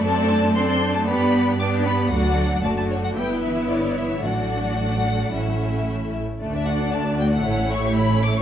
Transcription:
<<
  \new Staff \with { instrumentName = "Violin section" } { \time 4/4 \key d \major \tempo 4 = 115 a''4 c'''16 c'''8 a''16 b''4 d'''8 b''8 | fis''4 a''16 a''8 fis''16 g''8 e''8 d''8 e''8 | fis''2. r4 | r16 e''16 fis''8 a''8 g''16 fis''8. cis'''8 b''8 d'''16 cis'''16 | }
  \new Staff \with { instrumentName = "Violin section" } { \time 4/4 \key d \major << { d''4 d''4 d''4 d''4 | d''4 d''8 cis''8 b'4 cis''4 | d''2 e''4. r8 | d''2 cis''2 | } \\ { a'4 a'4 g'4 g'4 | fis'4 fis'4 e'2 | fis'2 e'4. r8 | a16 d'16 fis'16 d'16 a16 d'16 fis'16 d'16 a16 cis'16 e'16 g'16 e'16 cis'16 a16 cis'16 | } >> }
  \new Staff \with { instrumentName = "Viola section" } { \time 4/4 \key d \major << { d'4 d'4 d'4 d'4 | d'4 d'4 e'2 | d'2 cis'4. r8 | d'2 e'2 | } \\ { c'4 c'4 b4 b4 | a4 a4 b2 | a2 a4. r8 | a1 | } >> }
  \new Staff \with { instrumentName = "Cello section" } { \clef bass \time 4/4 \key d \major a4 c'16 c'8 a16 b4 d'8 b8 | fis4 a16 a8 fis16 g8 e8 d8 e8 | fis2. r4 | d,2 a,2 | }
  \new Staff \with { instrumentName = "Double bass section" } { \clef bass \time 4/4 \key d \major fis,2 g,2 | d,4 fis,,4 g,,2 | a,,2 a,,4. r8 | d,2 a,,2 | }
>>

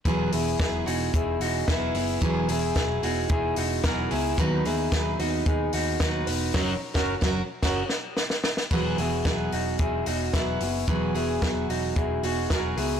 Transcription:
<<
  \new Staff \with { instrumentName = "Clean electric guitar" } { \time 4/4 \key e \lydian \tempo 4 = 111 <gis' b'>8 <e' gis'>4 <dis' fis'>8 <e' gis'>8 <dis' fis'>8 <b e'>4 | <gis' b'>8 <e' gis'>4 <dis' fis'>8 <e' gis'>8 <dis' fis'>8 <fis' ais'>8 <e' gis'>8 | <fis' b'>8 <e' gis'>4 <dis' fis'>8 <dis' gis'>8 <dis' fis'>8 <dis' fis'>4 | <ais' cis''>8 r16 <fis' ais'>8 r2 r8. |
<gis' b'>8 <e' gis'>4 <dis' fis'>8 <e' gis'>8 <dis' fis'>8 <b e'>4 | <gis' b'>8 <e' gis'>4 <dis' fis'>8 <e' gis'>8 <dis' fis'>8 <fis' ais'>8 <e' gis'>8 | }
  \new Staff \with { instrumentName = "Steel-string acoustic guitar" } { \time 4/4 \key e \lydian <e fis b e' gis'>8 <b e' gis'>8 <fis b e' gis'>8 <b e' gis'>4. <fis b e' gis'>8 <b e' gis'>8 | <e fis b e' gis'>8 <b e' gis'>8 <fis b e' gis'>8 <b e' gis'>4. <fis b e' gis'>8 <b e' gis'>8 | <dis fis b dis' b'>8 <b dis' b'>8 <fis b dis' b'>8 <b dis' b'>4. <fis b dis' b'>8 <b dis' b'>8 | <fis cis' fis' ais'>8 r16 <cis' fis' ais'>8 <fis cis' fis' ais'>8 r16 <cis' fis' ais'>8 r4. |
<e fis b fis' gis'>8 <b fis' gis'>8 <fis b fis' gis'>4. <b fis' gis'>8 <fis b fis' gis'>8 <b fis' gis'>8 | <e fis b fis' gis'>8 <b fis' gis'>8 <fis b fis' gis'>4. <b fis' gis'>8 <fis b fis' gis'>8 <b fis' gis'>8 | }
  \new Staff \with { instrumentName = "Picked electric bass" } { \clef bass \time 4/4 \key e \lydian e,,8 e,,8 e,,8 e,,8 e,,8 e,,8 e,,8 fis,,8 | e,,8 e,,8 e,,8 e,,8 e,,8 e,,8 e,,8 cis,8 | dis,8 dis,8 dis,8 dis,8 dis,8 dis,8 dis,8 e,,8 | fis,,8 r16 fis,,8 fis,,8 r16 fis,,8 r4. |
e,,8 e,,8 e,,8 e,,8 e,,8 e,,8 e,,8 fis,,8 | e,,8 e,,8 e,,8 e,,8 e,,8 e,,8 e,,8 cis,8 | }
  \new DrumStaff \with { instrumentName = "Drums" } \drummode { \time 4/4 <hh bd>8 hho8 <hh bd sn>8 hho8 <hh bd>8 hho8 <hh bd sn>8 hho8 | <hh bd>8 hho8 <hh bd sn>8 hho8 <hh bd>8 hho8 <hh bd sn>8 hho8 | <hh bd>8 hho8 <hh bd sn>8 hho8 <hh bd>8 hho8 <hh bd sn>8 hho8 | <cymc bd sn>8. <bd sn>16 r16 <bd sn>8. <cymc bd sn>8 sn8 sn16 sn16 sn16 sn16 |
<cymc bd>8 hho8 <hh bd sn>8 hho8 <hh bd>8 hho8 <hh bd sn>8 hho8 | <hh bd>8 hho8 <hh bd sn>8 hho8 <hh bd>8 hho8 <hh bd sn>8 hho8 | }
>>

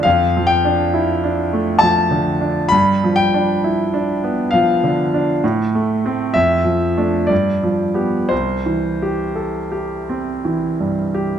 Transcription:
<<
  \new Staff \with { instrumentName = "Grand piano" } { \time 3/4 \key c \major \tempo 4 = 65 f''8 g''4. a''4 | b''8 g''4. f''4 | r4 e''4 d''4 | c''2~ c''8 r8 | }
  \new Staff \with { instrumentName = "Grand piano" } { \time 3/4 \key c \major \tuplet 3/2 { f,8 f8 d'8 e'8 d'8 a8 f8 d8 d'8 } | \tuplet 3/2 { g,8 f8 d'8 e'8 d'8 b8 f8 d8 d'8 } | \tuplet 3/2 { a,8 a8 <a c'>8 f,8 f8 <a d'>8 g,8 f8 <b g'>8 } | \tuplet 3/2 { c,8 e8 g'8 a'8 g'8 c'8 e8 g,8 g'8 } | }
>>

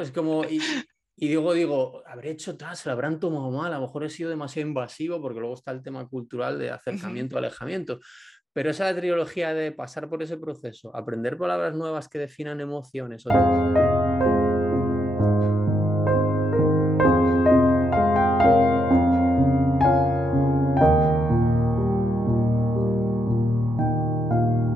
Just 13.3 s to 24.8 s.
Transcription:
<<
  \new Staff \with { instrumentName = "Grand piano" } { \time 4/4 \key ees \mixolydian \tempo 4 = 64 << { f''8 ees''8 c''2 c''8 bes'8 | c''8 ees''8 f''16 g''16 f''4. aes''4 | g''2. g''8 f''8 | } \\ { <aes' c''>4 <f' aes'>2 r4 | <f' aes'>4. <bes' des''>4. <des'' f''>4 | <bes' ees''>2. r4 | } >> }
  \new Staff \with { instrumentName = "Grand piano" } { \clef bass \time 4/4 \key ees \mixolydian f,8 c8 aes8 c8 aes,8 ees8 c'8 ees8 | f,8 c8 aes8 c8 f,8 des8 f'8 des8 | ees,8 bes,8 g8 bes,8 g8 bes,8 ees8 bes,8 | }
>>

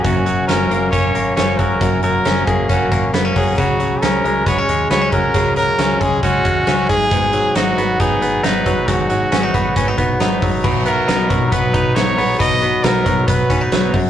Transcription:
<<
  \new Staff \with { instrumentName = "Trumpet" } { \time 4/4 \key b \lydian \tempo 4 = 136 fis'4 ais'4 cis''4 cis''8 ais'8~ | ais'8 ais'4 gis'8 fis'4 r8 gis'8 | fis'4 ais'4 cis''4 cis''8 ais'8~ | ais'8 ais'4 gis'8 fis'4. gis'8~ |
gis'4 fis'4 gis'4 b'4 | fis'2.~ fis'8 r8 | r8 ais'4. b'4 cis''4 | dis''4 ais'4 b'4. r8 | }
  \new Staff \with { instrumentName = "Clean electric guitar" } { \time 4/4 \key b \lydian <fis, fis ais cis'>8 fis8 cis'8 ais8 cis'8 ais8 cis'8 fis8 | fis,8 fis8 cis'8 ais8 cis'8 ais8 b16 cis'16 fis8 | cis8 fis8 cis'8 gis8 b16 cis'16 gis8 b16 cis'16 fis8 | cis8 fis8 cis'8 gis8 cis'8 gis8 cis'8 gis,8 |
gis,8 fis8 dis'8 b8 dis'8 b8 dis'8 fis8 | gis,8 fis8 cis'16 dis'16 b8 cis'16 dis'16 b8 dis'8 fis8 | b,8 b8 dis'8 fis8 b8 dis'8 fis8 b8 | b,8 b8 dis'8 fis8 b8 cis'16 dis'16 fis8 fis,8 | }
  \new Staff \with { instrumentName = "Steel-string acoustic guitar" } { \clef bass \time 4/4 \key b \lydian <fis, cis fis ais cis'>8 <fis ais cis'>8 <cis fis ais cis'>8 <fis ais cis'>8 <fis, cis fis ais cis'>8 <fis ais cis'>8 <cis fis ais cis'>8 <fis ais cis'>8 | <fis, cis fis ais cis'>8 <fis ais cis'>8 <cis fis ais cis'>8 <fis ais cis'>8 <fis, cis fis ais cis'>8 <fis ais cis'>8 <cis fis ais cis'>8 <fis ais cis'>8 | <cis fis gis cis'>8 <fis gis cis'>8 <cis fis gis cis'>8 <fis gis cis'>8 <cis fis gis cis'>8 <fis gis>8 <cis fis gis cis'>8 <fis gis cis'>8 | <cis fis gis cis'>8 <fis gis cis'>8 <cis fis gis cis'>8 <fis gis cis'>8 <cis fis gis cis'>8 <fis gis cis'>8 <cis fis gis cis'>8 <fis b dis'>8 |
<gis, dis fis b dis'>8 <fis b dis'>8 <dis fis b dis'>8 <fis b dis'>8 <gis, dis fis b dis'>8 <fis b dis'>8 <dis fis b dis'>8 <fis b dis'>8 | <gis, dis fis b dis'>8 <fis b dis'>8 <dis fis b dis'>8 <fis b dis'>8 <gis, dis fis b dis'>8 <fis b dis'>8 <dis fis b dis'>8 <fis b dis'>8 | <b, fis b dis'>8 <fis b dis'>8 <b, fis b dis'>8 <fis b dis'>8 <b, fis b dis'>8 <fis b dis'>8 <b, fis b dis'>8 <fis b dis'>8 | <b, fis b dis'>8 <fis b dis'>8 <b, fis b dis'>8 <fis b dis'>8 <b, fis b dis'>8 <fis b dis'>8 <b, fis b dis'>8 <fis ais cis'>8 | }
  \new Staff \with { instrumentName = "Fingered electric bass" } { \clef bass \time 4/4 \key b \lydian fis,,4 fis,,8 fis,,8 fis,,8 gis,,8 fis,,8 fis,,8 | fis,,4 fis,,8 fis,,8 fis,,8 gis,,8 fis,,8 fis,,8 | cis,4 cis,8 cis,8 cis,8 dis,8 cis,8 cis,8 | cis,4 cis,8 cis,8 cis,8 dis,8 cis,8 gis,,8~ |
gis,,4 gis,,8 gis,,8 gis,,8 gis,,8 gis,,8 gis,,8 | gis,,4 gis,,8 gis,,8 gis,,8 ais,,8 gis,,8 gis,,8 | b,,4 b,,8 b,8 b,,8 b,8 b,,8 ais,,8 | b,,4 b,,8 b,8 b,,8 b,8 b,,8 fis,,8 | }
  \new DrumStaff \with { instrumentName = "Drums" } \drummode { \time 4/4 <hh bd>8 hh8 <hh sn>8 hh8 <hh bd>8 hh8 <hh sn>8 <hh bd>8 | <hh bd>8 hh8 <hh sn>8 <hh bd>8 <hh bd>8 <hh bd>8 <hh sn>8 <hho bd>8 | <hh bd>8 hh8 <hh sn>8 hh8 <hh bd>8 hh8 <hh sn>8 <hh bd>8 | <hh bd>8 hh8 <hh sn>8 <hh bd>8 <hh bd>8 <hh bd>8 <hh sn>8 <hh bd>8 |
<hh bd>8 hh8 <hh sn>8 hh8 <hh bd>8 hh8 <hh sn>8 <hh bd>8 | <hh bd>8 hh8 <hh sn>8 <hh bd>8 <hh bd>8 <hh bd>8 <hh sn>8 <hho bd>8 | <cymc bd>8 hh8 <hh sn>8 <hh bd>8 <hh bd>8 <hh bd>8 <hh sn>8 hho8 | <hh bd>8 hh8 <hh sn>8 <hh bd>8 <hh bd>8 <hh bd>8 <hh sn>8 <hho bd>8 | }
>>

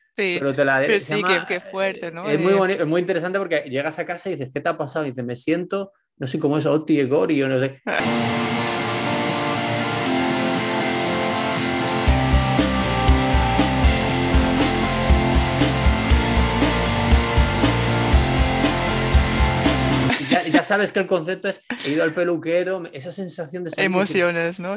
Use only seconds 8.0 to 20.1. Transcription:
<<
  \new Staff \with { instrumentName = "Overdriven electric guitar" } { \time 4/4 \key f \major \tempo 4 = 119 <bes, d bes d' f'>8 <bes d' f'>8 <d bes d' f'>8 <bes, d bes d' f'>8 <d bes d' f'>8 <bes d' f'>8 <bes, d bes d' f'>8 <bes d' f'>8 | <f, c f a c' f'>8 <f a c' f'>8 <f a c' f'>8 <f, c f a c' f'>8 <f a c' f'>8 <f a c' f'>8 <f, c f a c' f'>8 <f a c' f'>8 | <c g c' d' g'>8 <c' d' g'>8 <g c' d' g'>8 <c g c' d' g'>8 <g c' d' g'>8 <c' d' g'>8 <c g c' d' g'>8 <f, c f a c' f'>8 | <f, c f a c' f'>8 <f a c' f'>8 <f a c' f'>8 <f, c f a c' f'>8 <f a c' f'>8 <f a c' f'>8 <f, c f a c' f'>8 <f a c' f'>8 |
<bes, d bes d' f'>8 <bes d' f'>8 <d bes d' f'>8 <bes, d bes d' f'>8 <d bes d' f'>8 <bes d' f'>8 <bes, d bes d' f'>8 <bes d' f'>8 | <f, c f a c' f'>8 <f a c' f'>8 <f a c' f'>8 <f, c f a c' f'>8 <f a c' f'>8 <f a c' f'>8 <f, c f a c' f'>8 <f a c' f'>8 | }
  \new Staff \with { instrumentName = "Picked electric bass" } { \clef bass \time 4/4 \key f \major r1 | r1 | c,8 c,8 c,8 bes,,8 c8 bes,,8 c,8 f,,8 | f,,8 f,,8 f,,8 f,,8 f,,8 f,,8 c,8 a,,8 |
bes,,8 bes,,8 bes,,8 g,,8 bes,8 g,,8 bes,,8 bes,,8 | f,,8 f,,8 f,,8 f,,8 f,,8 f,,8 c,8 c,8 | }
  \new DrumStaff \with { instrumentName = "Drums" } \drummode { \time 4/4 r4 r4 r4 r4 | r4 r4 r4 r4 | <cymc bd>8 <bd cymr>8 <cymr sn>8 cymr8 <bd cymr>8 <bd cymr>8 <cymr sn>8 <cymc bd>8 | r8 <bd cymr>8 <cymr sn>8 cymr8 <bd cymr>8 <bd cymr>8 <cymr sn>8 <bd cymr>8 |
<bd cymr>8 <bd cymr>8 <cymr sn>8 cymr8 <bd cymr>8 <bd cymr>8 <cymr sn>8 cymr8 | <bd cymr>8 <bd cymr>8 <cymr sn>8 cymr8 <bd cymr>8 <bd cymr>8 <cymr sn>8 sn16 tomfh16 | }
>>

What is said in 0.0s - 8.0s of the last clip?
Sí, pero te la sí, qué, fuerte, ¿no? Es muy, es muy interesante porque llegas a casa y dices, ¿qué te ha pasado? Y dices, me siento no sé cómo es, Oti Gori, o no sé.